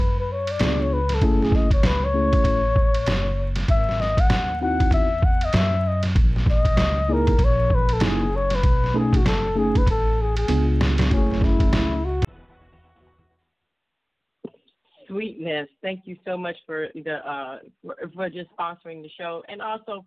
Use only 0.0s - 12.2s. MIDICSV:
0, 0, Header, 1, 5, 480
1, 0, Start_track
1, 0, Tempo, 618557
1, 942, Time_signature, 4, 2, 24, 8
1, 9504, End_track
2, 0, Start_track
2, 0, Title_t, "Flugelhorn"
2, 0, Program_c, 0, 56
2, 0, Note_on_c, 0, 71, 78
2, 139, Note_off_c, 0, 71, 0
2, 155, Note_on_c, 0, 71, 79
2, 249, Note_on_c, 0, 73, 80
2, 261, Note_off_c, 0, 71, 0
2, 397, Note_on_c, 0, 74, 88
2, 409, Note_off_c, 0, 73, 0
2, 633, Note_on_c, 0, 73, 83
2, 645, Note_off_c, 0, 74, 0
2, 725, Note_on_c, 0, 71, 89
2, 737, Note_off_c, 0, 73, 0
2, 885, Note_on_c, 0, 69, 85
2, 897, Note_off_c, 0, 71, 0
2, 1115, Note_on_c, 0, 68, 85
2, 1127, Note_off_c, 0, 69, 0
2, 1208, Note_on_c, 0, 75, 87
2, 1219, Note_off_c, 0, 68, 0
2, 1339, Note_off_c, 0, 75, 0
2, 1346, Note_on_c, 0, 73, 87
2, 1450, Note_on_c, 0, 71, 97
2, 1462, Note_off_c, 0, 73, 0
2, 1586, Note_on_c, 0, 73, 103
2, 1598, Note_off_c, 0, 71, 0
2, 2776, Note_off_c, 0, 73, 0
2, 2871, Note_on_c, 0, 76, 109
2, 3112, Note_on_c, 0, 75, 101
2, 3124, Note_off_c, 0, 76, 0
2, 3260, Note_on_c, 0, 78, 101
2, 3271, Note_off_c, 0, 75, 0
2, 3583, Note_off_c, 0, 78, 0
2, 3588, Note_on_c, 0, 78, 98
2, 3808, Note_off_c, 0, 78, 0
2, 3831, Note_on_c, 0, 76, 112
2, 4070, Note_on_c, 0, 78, 102
2, 4081, Note_off_c, 0, 76, 0
2, 4227, Note_on_c, 0, 75, 104
2, 4239, Note_off_c, 0, 78, 0
2, 4315, Note_on_c, 0, 76, 111
2, 4327, Note_off_c, 0, 75, 0
2, 4559, Note_on_c, 0, 75, 94
2, 4571, Note_off_c, 0, 76, 0
2, 4695, Note_off_c, 0, 75, 0
2, 5047, Note_on_c, 0, 75, 110
2, 5531, Note_on_c, 0, 70, 99
2, 5543, Note_off_c, 0, 75, 0
2, 5777, Note_on_c, 0, 73, 116
2, 5788, Note_off_c, 0, 70, 0
2, 6011, Note_on_c, 0, 71, 105
2, 6023, Note_off_c, 0, 73, 0
2, 6154, Note_on_c, 0, 69, 93
2, 6166, Note_off_c, 0, 71, 0
2, 6244, Note_on_c, 0, 68, 98
2, 6255, Note_off_c, 0, 69, 0
2, 6487, Note_on_c, 0, 73, 101
2, 6499, Note_off_c, 0, 68, 0
2, 6635, Note_on_c, 0, 71, 102
2, 6646, Note_off_c, 0, 73, 0
2, 6966, Note_on_c, 0, 68, 90
2, 6977, Note_off_c, 0, 71, 0
2, 7111, Note_on_c, 0, 66, 83
2, 7123, Note_off_c, 0, 68, 0
2, 7190, Note_off_c, 0, 66, 0
2, 7195, Note_on_c, 0, 69, 92
2, 7436, Note_on_c, 0, 68, 96
2, 7447, Note_off_c, 0, 69, 0
2, 7584, Note_on_c, 0, 71, 91
2, 7596, Note_off_c, 0, 68, 0
2, 7671, Note_off_c, 0, 71, 0
2, 7682, Note_on_c, 0, 69, 95
2, 7924, Note_on_c, 0, 68, 90
2, 7936, Note_off_c, 0, 69, 0
2, 8049, Note_off_c, 0, 68, 0
2, 8054, Note_on_c, 0, 68, 77
2, 8274, Note_off_c, 0, 68, 0
2, 8633, Note_on_c, 0, 61, 88
2, 8876, Note_on_c, 0, 64, 88
2, 8887, Note_off_c, 0, 61, 0
2, 9350, Note_on_c, 0, 66, 83
2, 9362, Note_off_c, 0, 64, 0
2, 9504, Note_off_c, 0, 66, 0
2, 9504, End_track
3, 0, Start_track
3, 0, Title_t, "Tine electric piano"
3, 0, Program_c, 1, 4
3, 465, Note_on_c, 1, 59, 69
3, 468, Note_on_c, 1, 62, 65
3, 472, Note_on_c, 1, 65, 60
3, 477, Note_on_c, 1, 68, 73
3, 761, Note_off_c, 1, 59, 0
3, 763, Note_off_c, 1, 62, 0
3, 765, Note_off_c, 1, 65, 0
3, 767, Note_off_c, 1, 68, 0
3, 948, Note_on_c, 1, 57, 82
3, 951, Note_on_c, 1, 61, 73
3, 953, Note_on_c, 1, 64, 80
3, 960, Note_on_c, 1, 68, 91
3, 1301, Note_off_c, 1, 57, 0
3, 1302, Note_off_c, 1, 61, 0
3, 1303, Note_off_c, 1, 64, 0
3, 1307, Note_off_c, 1, 68, 0
3, 1660, Note_on_c, 1, 57, 63
3, 1663, Note_on_c, 1, 61, 63
3, 1668, Note_on_c, 1, 64, 53
3, 1669, Note_on_c, 1, 68, 69
3, 2017, Note_off_c, 1, 57, 0
3, 2018, Note_off_c, 1, 61, 0
3, 2021, Note_off_c, 1, 64, 0
3, 2021, Note_off_c, 1, 68, 0
3, 3580, Note_on_c, 1, 60, 67
3, 3583, Note_on_c, 1, 63, 66
3, 3587, Note_on_c, 1, 64, 62
3, 3592, Note_on_c, 1, 66, 76
3, 3936, Note_off_c, 1, 60, 0
3, 3938, Note_off_c, 1, 63, 0
3, 3940, Note_off_c, 1, 64, 0
3, 3943, Note_off_c, 1, 66, 0
3, 5499, Note_on_c, 1, 58, 67
3, 5501, Note_on_c, 1, 63, 68
3, 5506, Note_on_c, 1, 64, 70
3, 5506, Note_on_c, 1, 68, 90
3, 5683, Note_off_c, 1, 58, 0
3, 5684, Note_off_c, 1, 63, 0
3, 5687, Note_off_c, 1, 64, 0
3, 5687, Note_off_c, 1, 68, 0
3, 6216, Note_on_c, 1, 58, 79
3, 6217, Note_on_c, 1, 63, 77
3, 6222, Note_on_c, 1, 64, 75
3, 6224, Note_on_c, 1, 68, 95
3, 6402, Note_off_c, 1, 58, 0
3, 6402, Note_off_c, 1, 63, 0
3, 6405, Note_off_c, 1, 64, 0
3, 6406, Note_off_c, 1, 68, 0
3, 6936, Note_on_c, 1, 57, 77
3, 6940, Note_on_c, 1, 61, 67
3, 6941, Note_on_c, 1, 63, 77
3, 6949, Note_on_c, 1, 68, 90
3, 7122, Note_off_c, 1, 57, 0
3, 7124, Note_off_c, 1, 61, 0
3, 7124, Note_off_c, 1, 63, 0
3, 7128, Note_off_c, 1, 68, 0
3, 7414, Note_on_c, 1, 57, 78
3, 7419, Note_on_c, 1, 61, 64
3, 7420, Note_on_c, 1, 63, 61
3, 7424, Note_on_c, 1, 68, 80
3, 7601, Note_off_c, 1, 57, 0
3, 7603, Note_off_c, 1, 61, 0
3, 7604, Note_off_c, 1, 63, 0
3, 7605, Note_off_c, 1, 68, 0
3, 8135, Note_on_c, 1, 59, 78
3, 8139, Note_on_c, 1, 62, 61
3, 8141, Note_on_c, 1, 65, 65
3, 8146, Note_on_c, 1, 68, 88
3, 8616, Note_on_c, 1, 57, 71
3, 8618, Note_on_c, 1, 61, 64
3, 8619, Note_off_c, 1, 59, 0
3, 8620, Note_off_c, 1, 62, 0
3, 8622, Note_off_c, 1, 65, 0
3, 8623, Note_on_c, 1, 64, 63
3, 8624, Note_off_c, 1, 68, 0
3, 8624, Note_on_c, 1, 66, 67
3, 8674, Note_on_c, 1, 68, 82
3, 8684, Note_off_c, 1, 66, 0
3, 9301, Note_off_c, 1, 57, 0
3, 9302, Note_off_c, 1, 61, 0
3, 9304, Note_off_c, 1, 64, 0
3, 9330, Note_off_c, 1, 68, 0
3, 9504, End_track
4, 0, Start_track
4, 0, Title_t, "Upright bass"
4, 0, Program_c, 2, 32
4, 0, Note_on_c, 2, 42, 86
4, 437, Note_off_c, 2, 42, 0
4, 463, Note_on_c, 2, 37, 104
4, 918, Note_off_c, 2, 37, 0
4, 944, Note_on_c, 2, 30, 104
4, 1399, Note_off_c, 2, 30, 0
4, 1422, Note_on_c, 2, 37, 97
4, 1878, Note_off_c, 2, 37, 0
4, 1897, Note_on_c, 2, 33, 91
4, 2355, Note_off_c, 2, 33, 0
4, 2384, Note_on_c, 2, 30, 106
4, 2839, Note_off_c, 2, 30, 0
4, 2861, Note_on_c, 2, 32, 97
4, 3318, Note_off_c, 2, 32, 0
4, 3334, Note_on_c, 2, 39, 95
4, 3794, Note_off_c, 2, 39, 0
4, 3808, Note_on_c, 2, 40, 111
4, 4271, Note_off_c, 2, 40, 0
4, 4295, Note_on_c, 2, 42, 113
4, 4754, Note_off_c, 2, 42, 0
4, 4777, Note_on_c, 2, 34, 112
4, 5255, Note_off_c, 2, 34, 0
4, 5255, Note_on_c, 2, 37, 98
4, 5714, Note_off_c, 2, 37, 0
4, 5732, Note_on_c, 2, 34, 104
4, 6193, Note_off_c, 2, 34, 0
4, 6216, Note_on_c, 2, 30, 117
4, 6675, Note_off_c, 2, 30, 0
4, 6702, Note_on_c, 2, 35, 107
4, 7158, Note_off_c, 2, 35, 0
4, 7178, Note_on_c, 2, 30, 91
4, 7636, Note_off_c, 2, 30, 0
4, 7657, Note_on_c, 2, 33, 105
4, 8115, Note_off_c, 2, 33, 0
4, 8138, Note_on_c, 2, 37, 122
4, 8596, Note_off_c, 2, 37, 0
4, 8621, Note_on_c, 2, 30, 100
4, 9077, Note_off_c, 2, 30, 0
4, 9099, Note_on_c, 2, 37, 89
4, 9504, Note_off_c, 2, 37, 0
4, 9504, End_track
5, 0, Start_track
5, 0, Title_t, "Drums"
5, 367, Note_on_c, 9, 51, 73
5, 445, Note_off_c, 9, 51, 0
5, 461, Note_on_c, 9, 44, 54
5, 461, Note_on_c, 9, 51, 77
5, 470, Note_on_c, 9, 38, 127
5, 539, Note_off_c, 9, 44, 0
5, 539, Note_off_c, 9, 51, 0
5, 547, Note_off_c, 9, 38, 0
5, 847, Note_on_c, 9, 51, 73
5, 851, Note_on_c, 9, 38, 39
5, 925, Note_off_c, 9, 51, 0
5, 929, Note_off_c, 9, 38, 0
5, 943, Note_on_c, 9, 36, 120
5, 943, Note_on_c, 9, 51, 73
5, 1021, Note_off_c, 9, 36, 0
5, 1021, Note_off_c, 9, 51, 0
5, 1105, Note_on_c, 9, 38, 35
5, 1179, Note_on_c, 9, 36, 100
5, 1183, Note_off_c, 9, 38, 0
5, 1184, Note_on_c, 9, 38, 37
5, 1256, Note_off_c, 9, 36, 0
5, 1262, Note_off_c, 9, 38, 0
5, 1324, Note_on_c, 9, 36, 108
5, 1329, Note_on_c, 9, 51, 73
5, 1401, Note_off_c, 9, 36, 0
5, 1406, Note_off_c, 9, 51, 0
5, 1422, Note_on_c, 9, 38, 127
5, 1424, Note_on_c, 9, 44, 48
5, 1424, Note_on_c, 9, 51, 72
5, 1500, Note_off_c, 9, 38, 0
5, 1501, Note_off_c, 9, 44, 0
5, 1501, Note_off_c, 9, 51, 0
5, 1806, Note_on_c, 9, 51, 61
5, 1808, Note_on_c, 9, 36, 91
5, 1883, Note_off_c, 9, 51, 0
5, 1886, Note_off_c, 9, 36, 0
5, 1894, Note_on_c, 9, 36, 86
5, 1900, Note_on_c, 9, 51, 80
5, 1972, Note_off_c, 9, 36, 0
5, 1977, Note_off_c, 9, 51, 0
5, 2139, Note_on_c, 9, 36, 98
5, 2217, Note_off_c, 9, 36, 0
5, 2285, Note_on_c, 9, 51, 70
5, 2362, Note_off_c, 9, 51, 0
5, 2378, Note_on_c, 9, 44, 56
5, 2378, Note_on_c, 9, 51, 83
5, 2387, Note_on_c, 9, 38, 126
5, 2456, Note_off_c, 9, 44, 0
5, 2456, Note_off_c, 9, 51, 0
5, 2464, Note_off_c, 9, 38, 0
5, 2759, Note_on_c, 9, 51, 73
5, 2763, Note_on_c, 9, 38, 39
5, 2837, Note_off_c, 9, 51, 0
5, 2841, Note_off_c, 9, 38, 0
5, 2859, Note_on_c, 9, 36, 102
5, 2859, Note_on_c, 9, 51, 66
5, 2937, Note_off_c, 9, 36, 0
5, 2937, Note_off_c, 9, 51, 0
5, 3018, Note_on_c, 9, 38, 37
5, 3096, Note_off_c, 9, 38, 0
5, 3102, Note_on_c, 9, 38, 36
5, 3180, Note_off_c, 9, 38, 0
5, 3239, Note_on_c, 9, 36, 94
5, 3243, Note_on_c, 9, 51, 73
5, 3317, Note_off_c, 9, 36, 0
5, 3321, Note_off_c, 9, 51, 0
5, 3336, Note_on_c, 9, 38, 114
5, 3337, Note_on_c, 9, 44, 53
5, 3337, Note_on_c, 9, 51, 65
5, 3413, Note_off_c, 9, 38, 0
5, 3415, Note_off_c, 9, 44, 0
5, 3415, Note_off_c, 9, 51, 0
5, 3725, Note_on_c, 9, 36, 85
5, 3726, Note_on_c, 9, 51, 57
5, 3803, Note_off_c, 9, 36, 0
5, 3803, Note_off_c, 9, 51, 0
5, 3810, Note_on_c, 9, 36, 84
5, 3820, Note_on_c, 9, 51, 74
5, 3888, Note_off_c, 9, 36, 0
5, 3897, Note_off_c, 9, 51, 0
5, 4054, Note_on_c, 9, 36, 105
5, 4132, Note_off_c, 9, 36, 0
5, 4199, Note_on_c, 9, 51, 72
5, 4277, Note_off_c, 9, 51, 0
5, 4289, Note_on_c, 9, 44, 54
5, 4289, Note_on_c, 9, 51, 78
5, 4298, Note_on_c, 9, 38, 125
5, 4367, Note_off_c, 9, 44, 0
5, 4367, Note_off_c, 9, 51, 0
5, 4375, Note_off_c, 9, 38, 0
5, 4677, Note_on_c, 9, 51, 75
5, 4681, Note_on_c, 9, 38, 36
5, 4755, Note_off_c, 9, 51, 0
5, 4759, Note_off_c, 9, 38, 0
5, 4777, Note_on_c, 9, 36, 119
5, 4778, Note_on_c, 9, 51, 73
5, 4854, Note_off_c, 9, 36, 0
5, 4856, Note_off_c, 9, 51, 0
5, 4936, Note_on_c, 9, 38, 33
5, 5014, Note_off_c, 9, 38, 0
5, 5014, Note_on_c, 9, 36, 90
5, 5024, Note_on_c, 9, 38, 34
5, 5092, Note_off_c, 9, 36, 0
5, 5101, Note_off_c, 9, 38, 0
5, 5158, Note_on_c, 9, 36, 102
5, 5163, Note_on_c, 9, 51, 75
5, 5236, Note_off_c, 9, 36, 0
5, 5241, Note_off_c, 9, 51, 0
5, 5255, Note_on_c, 9, 38, 119
5, 5257, Note_on_c, 9, 44, 48
5, 5257, Note_on_c, 9, 51, 71
5, 5332, Note_off_c, 9, 38, 0
5, 5334, Note_off_c, 9, 44, 0
5, 5334, Note_off_c, 9, 51, 0
5, 5643, Note_on_c, 9, 51, 57
5, 5646, Note_on_c, 9, 36, 96
5, 5720, Note_off_c, 9, 51, 0
5, 5724, Note_off_c, 9, 36, 0
5, 5730, Note_on_c, 9, 36, 91
5, 5734, Note_on_c, 9, 51, 76
5, 5808, Note_off_c, 9, 36, 0
5, 5812, Note_off_c, 9, 51, 0
5, 5977, Note_on_c, 9, 36, 97
5, 6054, Note_off_c, 9, 36, 0
5, 6121, Note_on_c, 9, 51, 70
5, 6198, Note_off_c, 9, 51, 0
5, 6209, Note_on_c, 9, 44, 58
5, 6209, Note_on_c, 9, 51, 78
5, 6218, Note_on_c, 9, 38, 126
5, 6287, Note_off_c, 9, 44, 0
5, 6287, Note_off_c, 9, 51, 0
5, 6295, Note_off_c, 9, 38, 0
5, 6598, Note_on_c, 9, 51, 76
5, 6603, Note_on_c, 9, 38, 38
5, 6676, Note_off_c, 9, 51, 0
5, 6680, Note_off_c, 9, 38, 0
5, 6700, Note_on_c, 9, 36, 114
5, 6700, Note_on_c, 9, 51, 77
5, 6778, Note_off_c, 9, 36, 0
5, 6778, Note_off_c, 9, 51, 0
5, 6859, Note_on_c, 9, 38, 34
5, 6937, Note_off_c, 9, 38, 0
5, 7083, Note_on_c, 9, 36, 104
5, 7092, Note_on_c, 9, 51, 75
5, 7161, Note_off_c, 9, 36, 0
5, 7170, Note_off_c, 9, 51, 0
5, 7184, Note_on_c, 9, 38, 112
5, 7186, Note_on_c, 9, 44, 54
5, 7186, Note_on_c, 9, 51, 77
5, 7261, Note_off_c, 9, 38, 0
5, 7263, Note_off_c, 9, 44, 0
5, 7263, Note_off_c, 9, 51, 0
5, 7569, Note_on_c, 9, 36, 96
5, 7569, Note_on_c, 9, 51, 56
5, 7646, Note_off_c, 9, 51, 0
5, 7647, Note_off_c, 9, 36, 0
5, 7654, Note_on_c, 9, 36, 91
5, 7662, Note_on_c, 9, 51, 77
5, 7732, Note_off_c, 9, 36, 0
5, 7739, Note_off_c, 9, 51, 0
5, 8044, Note_on_c, 9, 51, 66
5, 8121, Note_off_c, 9, 51, 0
5, 8135, Note_on_c, 9, 44, 57
5, 8135, Note_on_c, 9, 51, 82
5, 8212, Note_off_c, 9, 44, 0
5, 8212, Note_off_c, 9, 51, 0
5, 8388, Note_on_c, 9, 38, 108
5, 8465, Note_off_c, 9, 38, 0
5, 8521, Note_on_c, 9, 51, 78
5, 8530, Note_on_c, 9, 38, 102
5, 8599, Note_off_c, 9, 51, 0
5, 8608, Note_off_c, 9, 38, 0
5, 8622, Note_on_c, 9, 36, 98
5, 8623, Note_on_c, 9, 51, 67
5, 8700, Note_off_c, 9, 36, 0
5, 8701, Note_off_c, 9, 51, 0
5, 8781, Note_on_c, 9, 38, 33
5, 8856, Note_on_c, 9, 36, 91
5, 8858, Note_off_c, 9, 38, 0
5, 8861, Note_on_c, 9, 38, 35
5, 8934, Note_off_c, 9, 36, 0
5, 8939, Note_off_c, 9, 38, 0
5, 9000, Note_on_c, 9, 36, 96
5, 9003, Note_on_c, 9, 51, 66
5, 9077, Note_off_c, 9, 36, 0
5, 9081, Note_off_c, 9, 51, 0
5, 9100, Note_on_c, 9, 38, 100
5, 9102, Note_on_c, 9, 44, 48
5, 9102, Note_on_c, 9, 51, 64
5, 9178, Note_off_c, 9, 38, 0
5, 9180, Note_off_c, 9, 44, 0
5, 9180, Note_off_c, 9, 51, 0
5, 9504, End_track
0, 0, End_of_file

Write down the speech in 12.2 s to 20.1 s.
sweetness. Thank you so much for the uh, for, for, just sponsoring the show, and also